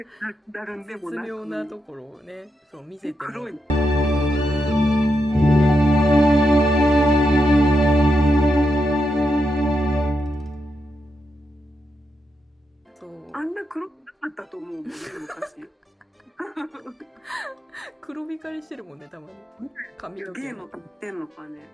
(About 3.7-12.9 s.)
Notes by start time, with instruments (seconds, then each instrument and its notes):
Already playing: double bass section D2, felt piano D2 A3 F#4 D5, cello section D3, viola section D4, french horn section D4 F#4, flute section D5, violin section D5 A5
3.72 violin section A5
4.03 felt piano F#4, violin section D6
4.36 violin section F#6
4.68 felt piano A3, violin section D6
5.03 violin section A5
5.33 double bass section D2, felt piano D2, cello section D4, viola section D4, french horn section D4 F#4, flute section D5, violin section D5 F#5 A5
5.42 felt piano D3
5.48 felt piano A3
5.55 felt piano F#4
5.62 felt piano D5
5.69 felt piano F#5